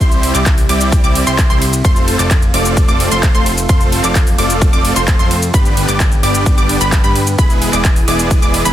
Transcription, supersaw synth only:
0.00 G3 C4 E4 G4 C5
0.35 G3 C4 E4 G4 D5
0.69 G3 C4 E4 G4 D5
1.04 G3 C4 E4 G4 D5
1.27 G3 C4 E4 G4 C5
1.50 G3 C4 E4 G4 C5
1.85 A3 C4 F4 A4 C5
2.19 A3 C4 F4 A4 D5
2.54 A3 C4 F4 A4 D5
2.88 A3 C4 F4 A4 D5
3.12 A3 C4 F4 A4 C5
3.35 A3 C4 F4 A4 C5
3.69 A3 C4 F4 A4 C5
4.04 A3 C4 F4 A4 D5
4.38 A3 C4 F4 A4 D5
4.73 A3 C4 F4 A4 D5
4.96 A3 C4 F4 A4 C5
5.19 A3 C4 F4 A4 C5
5.54 G3 B3 D4 G4 B4
5.88 G3 B3 D4 G4 D5
6.23 G3 B3 D4 G4 D5
6.58 G3 B3 D4 G4 D5
6.81 G3 B3 D4 G4 B4
7.04 G3 B3 D4 G4 B4
7.39 G#3 B3 E4 G#4 B4
7.73 G#3 B3 E4 G#4 D5
8.08 G#3 B3 E4 G#4 D5
8.42 G#3 B3 E4 G#4 D5
8.65 G#3 B3 E4 G#4 B4

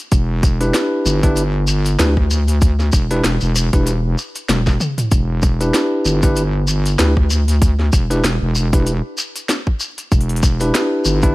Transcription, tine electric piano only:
0.61 D4 E4 G4 B4
1.23 D4 E4 G4 B4
1.99 D4 E4 G4 B4
3.11 D4 E4 G4 B4
3.73 D4 E4 G4 B4
5.61 D4 E4 G4 B4
6.23 D4 E4 G4 B4
6.99 D4 E4 G4 B4
8.10 D4 E4 G4 B4
8.73 D4 E4 G4 B4
10.61 D4 E4 G4 B4
11.23 D4 E4 G4 B4

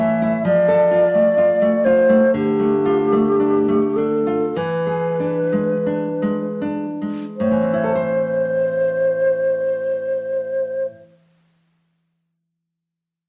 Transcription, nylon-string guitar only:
Already playing: A2 A3
0.00 E3
0.22 E4
0.45 F3
0.68 A4
0.91 F4
1.14 A3
1.38 F4
1.62 A3
1.86 F4
2.09 A3
2.34 D3
2.60 A3
2.85 F4
3.12 A3
3.40 D4
3.68 A3
3.98 D4
4.27 F4
4.56 E3
4.87 G#4
5.20 D4
5.52 G#3
5.86 D4
6.22 G#3
6.62 D4
7.02 G#3
7.40 A2
7.51 E3
7.62 C4
7.73 E4
7.84 A4
7.95 C5

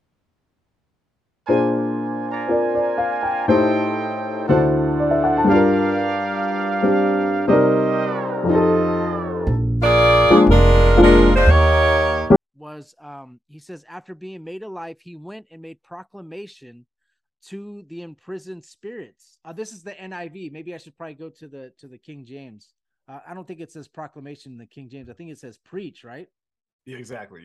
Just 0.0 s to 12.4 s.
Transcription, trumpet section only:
1.47 A#4 C5 D5 G#5
2.31 D5 F5 A#5
3.48 A4 C5 D#5 G5
4.48 A4 C5 D5 F#5
5.48 G4 A#4 D5 F5
7.47 G4 A#4 C5 D#5
7.98 G5
8.23 A#5
8.47 F4 A4 C5 D#5

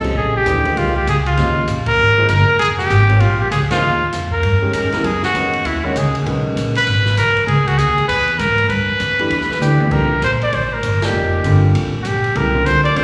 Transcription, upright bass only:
Already playing: C2
0.15 A#1
0.46 D#2
0.77 C2
1.07 C#2
1.38 D#2
1.68 A#1
1.86 muted upright bass stroke
1.99 G#1
2.29 G1
2.48 muted upright bass stroke
2.60 F1
2.90 G#1
3.20 A#1
3.51 C#2
3.71 muted upright bass stroke
3.82 D#2
4.12 F2
4.43 G2
4.73 G#2
4.93 muted upright bass stroke
5.04 F#2
5.34 E2
5.65 D#2
5.96 C#2
6.26 B1
6.56 A#1
6.87 G#1
7.17 B1
7.37 muted upright bass stroke
7.47 C#2
7.78 D#2
8.09 E2
8.39 G#2
8.69 G2
8.88 muted upright bass stroke
9.00 F2
9.30 E2
9.49 muted upright bass stroke
9.60 D2
9.91 C2
10.22 A#1
10.53 A1
10.83 G1
11.13 F1
11.44 G1
11.75 A1
11.94 muted upright bass stroke
12.05 A#1
12.35 C2
12.66 D2
12.96 F2

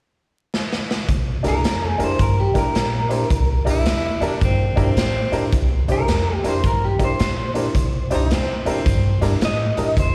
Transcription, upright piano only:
1.43 D4 E4 G4 A#4
1.98 D4 E4 G4 A#4
2.54 D4 E4 G4 A#4
3.09 D4 E4 G4 C5
3.65 D4 E4 G4 A#4
4.21 D4 E4 G4 A#4
4.76 D4 E4 G4 A#4
5.32 D4 E4 G4 A#4
5.88 D4 E4 G4 C5
6.44 D4 E4 G4 A#4
6.99 D4 E4 G4 A#4
7.54 D4 E4 G4 A#4
8.10 D4 E4 G4 C5
8.66 D4 E4 G4 A#4
9.21 D4 E4 G4 A#4
9.77 D4 E4 G4 A#4

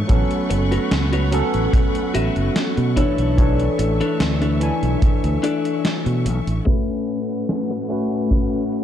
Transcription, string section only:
Already playing: A3 C#6
0.09 F#5 B5
2.97 E5
6.66 A2 A3 C#4 B4 F#5

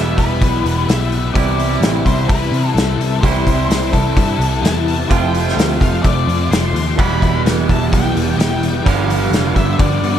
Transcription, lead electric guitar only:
Already playing: E5
0.17 B4
0.88 E5
1.34 D5
2.07 C5
2.28 B4
2.74 A4
3.21 C5
3.69 C5
3.93 A4
4.62 A5
5.10 G5
5.81 F5
6.03 D5
6.51 C6
6.99 B5
7.70 A5
7.93 G5
8.40 G5
8.87 F5
9.56 E5
9.80 D5

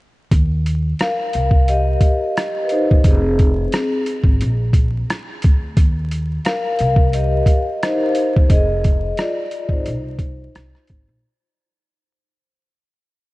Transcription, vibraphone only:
1.01 A#4 F5
1.69 G4 D#5
2.65 B4
2.72 D#4 C5
3.06 C4 G#4
6.45 A#4 F5
7.14 G4 D#5
7.83 D#4 C5
8.51 G#4 D#5
9.20 F4 D5
9.72 D#4 C5

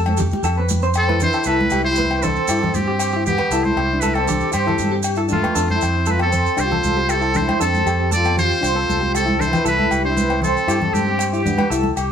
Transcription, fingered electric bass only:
Already playing: F2
0.43 F2
1.46 C2
1.72 C2
2.48 G2
2.74 G2
3.51 C2
3.77 C2
4.54 G2
4.79 G2
5.56 F2
5.82 F2
6.58 C2
6.84 C2
7.61 F2
7.86 F2
8.63 C2
8.90 C2
9.65 C2
9.91 C2
10.68 G2
10.94 G2
11.70 C2
11.97 C2

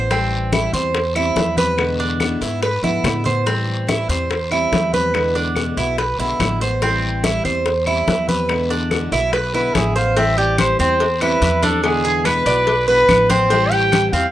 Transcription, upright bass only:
Already playing: A1
0.73 E2
1.36 E2
2.41 G#2
2.83 G#2
3.04 A2
4.09 E2
4.72 E2
5.77 B1
6.19 B1
6.40 A1
7.45 E2
8.08 E2
9.12 B1
9.75 A1
10.80 E2
11.42 E2
12.46 B1
13.09 A1
14.13 E2

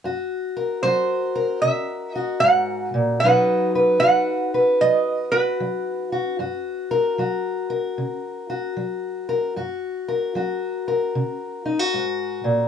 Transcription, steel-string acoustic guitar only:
0.04 F#2 F#4
0.57 A#4
0.84 F#3 F#4
1.36 A#4
1.64 C#3
2.16 F#4
2.43 G#2
2.94 A#2
3.23 B2 F#3 D#4 F#4 B4
3.75 B4
4.02 F#3 F#4
4.54 B4
4.82 F#3
5.33 F#4
5.60 F#3
6.12 F#4
6.39 F#2 F#4
6.91 A#4
7.18 F#3 F#4
7.70 A#4
7.98 C#3
8.50 F#4
8.77 F#3
9.29 A#4
9.56 F#2 F#4
10.08 A#4
10.35 F#3 F#4
10.88 A#4
11.15 C#3
11.66 D#4
11.79 F#4
11.94 G#2
12.44 A#2

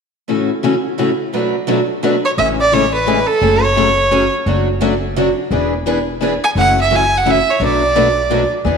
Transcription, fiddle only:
2.25 C#5
2.38 E5
2.61 D5
2.74 C#5
2.94 B4
3.27 A4
3.63 C#5
6.44 G#5
6.58 F#5
6.81 E5
6.96 G#5
7.17 F#5
7.31 E5
7.50 C#5
7.66 D5

